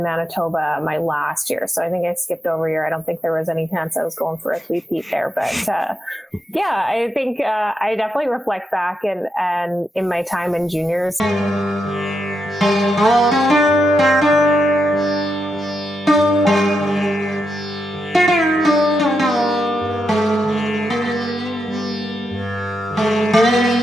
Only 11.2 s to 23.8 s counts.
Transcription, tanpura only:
11.20 13.67 G2 medium
11.20 11.84 D3 medium
11.20 12.45 G3 soft
11.84 14.29 D3 medium
12.45 13.07 G3 medium
13.07 14.92 G3 medium
13.67 16.16 G2 medium
14.30 16.78 D3 medium
14.92 15.53 G3 medium
15.53 17.42 G3 medium
16.16 19.80 G2 soft
16.79 17.94 D3 medium
17.42 18.56 G3 medium
17.94 20.43 D3 medium
18.56 19.20 G3 medium
19.20 21.05 G3 medium
19.80 22.30 G2 soft
20.43 22.90 D3 medium
21.05 21.67 G3 medium
21.67 23.53 G3 medium
22.30 23.83 G2 medium
22.90 23.83 D3 medium
23.53 23.83 G3 medium

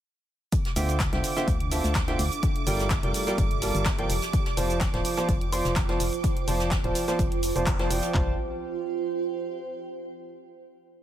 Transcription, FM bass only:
0.76 1.10 D2 loud
1.13 1.22 C2 loud
1.48 1.81 D2 loud
1.84 2.16 D2 medium
2.19 2.30 D2 medium
2.67 3.00 G1 loud
3.03 3.13 F1 loud
3.38 3.72 G1 loud
3.75 4.07 G1 medium
4.10 4.20 F1 medium
4.57 4.91 F1 loud
4.94 5.03 D1 loud
5.29 5.62 F1 loud
5.65 5.97 F1 medium
6.00 6.11 F1 medium
6.48 6.81 F1 loud
6.84 6.94 D1 loud
7.19 7.53 F1 loud
7.56 7.88 F1 medium
7.91 8.01 F1 medium
8.14 8.37 F1 loud

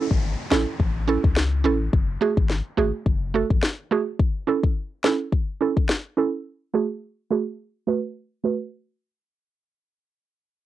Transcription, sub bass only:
0.11 0.35 G#1 medium
0.51 0.65 A1 medium
0.80 1.17 A1 loud
1.24 1.66 C#2 medium
1.65 1.89 A1 medium
1.93 2.17 F#1 loud
2.37 2.61 G#1 medium
2.78 2.92 G#1 medium
3.06 3.44 F#1 medium
3.50 3.61 G#1 medium

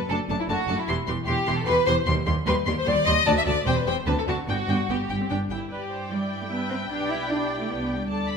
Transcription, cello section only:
0.10 0.17 F#2 medium
0.29 0.37 F#2 medium
0.49 0.57 F#2 medium
0.68 0.76 F#2 medium
0.88 0.96 E2 medium
1.07 1.15 E2 medium
1.27 1.35 E2 medium
1.47 1.55 E2 medium
1.67 1.74 E2 medium
1.87 1.95 E2 medium
2.07 2.14 D#2 medium
2.26 2.34 D#2 medium
2.47 2.55 D#2 medium
2.66 2.74 D#2 medium
2.86 2.94 D#2 medium
3.06 3.14 D#2 medium
3.27 3.34 D2 medium
3.46 3.54 D2 medium
3.66 3.74 E2 medium
3.86 3.94 E2 medium
4.07 4.15 D2 medium
4.27 4.35 D2 medium
4.48 4.56 G2 medium
4.69 4.77 G2 medium
4.89 4.97 G2 medium
5.10 5.18 G2 medium
5.30 5.38 G2 medium
5.51 5.59 G2 soft
6.11 6.19 G3 medium
6.42 6.46 A3 soft
6.51 6.59 B3 medium
6.71 6.79 C4 medium
6.90 7.10 D4 medium
7.11 7.30 E4 medium
7.30 7.59 D4 medium
7.60 7.69 A3 soft
7.69 7.99 B3 medium
7.99 8.09 G3 soft

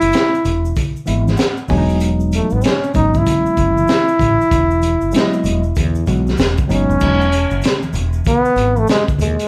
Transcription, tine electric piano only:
1.06 1.31 E3 medium
1.06 1.31 G#3 medium
1.06 1.32 B3 medium
1.06 1.32 E4 medium
1.06 1.36 E5 medium
1.37 1.67 F#5 medium
1.69 2.71 F#3 loud
1.69 2.72 G#3 medium
1.69 2.72 B3 medium
1.69 1.79 D4 medium
1.69 1.99 G#5 medium
1.78 2.76 D#4 loud
2.94 3.84 F#3 medium
2.94 3.84 G#3 medium
2.94 3.84 B3 medium
2.94 3.85 C#4 medium
5.12 5.60 F#3 medium
5.12 5.60 G#3 medium
5.12 5.61 B3 medium
5.12 5.22 D4 medium
5.20 5.64 D#5 medium
6.06 6.31 F#3 medium
6.06 6.31 G#3 medium
6.06 6.32 B3 medium
6.06 6.32 F#4 medium
6.68 6.99 F#3 medium
6.68 6.99 G#3 medium
6.68 7.00 B3 medium
6.68 7.01 D#4 medium
7.00 7.25 F#3 medium
7.00 7.25 G#3 medium
7.00 7.25 B3 medium
7.00 7.26 D#4 medium

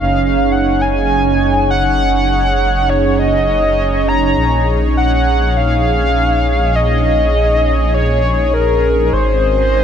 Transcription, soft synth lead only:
0.00 0.53 F5 loud
0.52 0.83 F#5 loud
0.81 1.70 G#5 loud
1.71 2.91 F#5 loud
2.89 3.19 C#5 loud
3.19 4.10 D#5 loud
4.08 4.68 A#5 loud
4.97 5.58 F#5 loud
5.57 6.77 F5 loud
6.76 7.94 D#5 loud
7.94 8.55 C#5 loud
8.54 9.15 A#4 medium
9.13 9.84 C5 loud

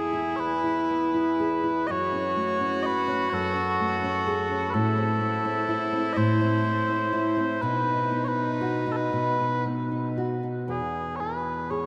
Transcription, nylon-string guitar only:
0.00 0.37 E2 medium
0.00 0.89 B3 soft
0.00 0.12 E4 medium
0.00 1.39 G#4 medium
0.13 0.63 E4 medium
0.38 1.88 E2 medium
0.64 1.13 E4 medium
0.90 1.98 B3 medium
1.14 1.62 E4 medium
1.40 2.39 G#4 medium
1.64 1.98 E4 medium
1.89 3.31 F#2 medium
2.12 2.59 C#4 medium
2.36 3.79 A3 medium
2.61 3.07 C#4 medium
3.08 3.55 C#4 medium
3.32 4.74 F#2 medium
3.56 4.02 C#4 medium
3.80 5.20 A3 medium
4.04 4.50 C#4 medium
4.27 4.84 G#4 medium
4.51 4.84 C#4 medium
4.74 6.15 A2 medium
4.97 5.44 C4 medium
5.21 6.63 A3 soft
5.45 5.91 C4 medium
5.69 7.12 E4 medium
5.93 6.40 C4 medium
6.16 7.62 A2 medium
6.41 6.87 C4 medium
6.65 7.72 A3 medium
6.88 7.36 C4 medium
7.13 7.72 E4 medium
7.37 7.72 C4 medium
7.62 9.12 B2 medium
7.86 8.35 D#4 medium
8.11 9.65 B3 medium
8.36 8.85 D#4 medium
8.61 10.16 F#4 medium
8.86 9.38 D#4 medium
9.13 10.79 B2 medium
9.39 9.90 D#4 medium
9.66 11.86 B3 soft
9.91 10.42 D#4 soft
10.18 10.79 F#4 medium
10.43 10.79 D#4 soft
10.68 11.86 E2 medium
11.20 11.86 E4 soft
11.71 11.86 G#4 soft

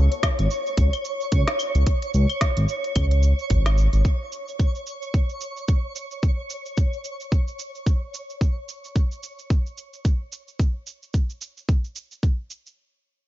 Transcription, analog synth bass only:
0.39 0.48 G#1 loud
0.78 0.90 C#2 medium
1.32 1.45 C#2 medium
1.75 1.84 C#2 medium
2.14 2.26 C#2 medium
2.57 2.66 G#1 loud
2.96 3.33 C#2 medium
3.51 3.88 G#1 medium
3.93 4.02 G#1 medium

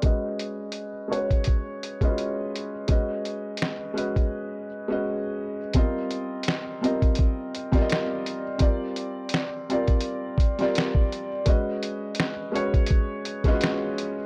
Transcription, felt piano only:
0.02 0.88 G#3 medium
0.02 0.89 C#4 medium
0.02 0.89 F#4 medium
0.02 0.90 B4 medium
0.02 0.90 D#5 medium
1.08 1.79 G#3 medium
1.08 1.80 C#4 medium
1.08 1.80 F#4 medium
1.08 1.81 B4 medium
1.08 1.81 C#5 medium
2.01 2.71 G#3 medium
2.01 2.72 C#4 medium
2.01 2.08 F4 medium
2.01 2.73 B4 medium
2.01 2.73 D#5 medium
2.09 2.75 F#4 medium
2.88 3.74 G#3 medium
2.88 3.74 C#4 medium
2.88 3.75 F#4 medium
2.88 3.75 B4 medium
2.88 3.76 D#5 medium
3.94 4.65 G#3 medium
3.94 4.66 C#4 medium
3.94 4.66 F#4 medium
3.94 4.67 B4 medium
3.98 4.67 D#5 medium
4.88 5.58 G#3 medium
4.88 5.58 C#4 medium
4.88 5.59 F#4 medium
4.88 5.59 B4 medium
4.92 5.60 D#5 medium
5.74 6.60 G3 medium
5.74 6.60 C4 medium
5.74 6.61 F4 medium
5.74 6.61 A#4 medium
5.78 6.62 D#5 medium
6.81 7.52 G3 medium
6.81 7.52 C4 medium
6.81 7.53 F4 medium
6.81 7.53 A#4 medium
6.85 7.54 D#5 medium
7.72 8.42 G3 loud
7.72 8.42 C4 medium
7.72 8.43 F4 medium
7.72 8.43 A#4 medium
7.72 7.80 D5 medium
7.82 8.47 D#5 loud
8.58 9.45 G3 medium
8.58 9.45 C4 medium
8.58 9.46 F4 medium
8.58 9.46 A#4 medium
8.58 9.46 D5 loud
9.69 10.39 G3 medium
9.69 10.39 C4 medium
9.69 10.40 F4 medium
9.69 10.40 A#4 medium
9.69 10.40 D5 medium
10.59 11.29 G3 loud
10.59 11.29 C4 medium
10.59 11.29 F4 medium
10.59 11.30 A#4 medium
10.59 11.30 D5 loud
11.45 12.31 G#3 medium
11.45 12.32 C#4 medium
11.45 12.32 F#4 medium
11.45 12.33 B4 medium
11.45 12.33 D#5 medium
12.52 13.23 G#3 medium
12.52 13.23 C#4 medium
12.52 13.24 F#4 medium
12.52 13.24 B4 medium
12.52 13.25 C#5 medium
13.45 14.14 G#3 loud
13.45 14.15 C#4 medium
13.45 13.51 F4 medium
13.45 14.16 B4 loud
13.45 14.16 D#5 loud
13.53 14.19 F#4 medium

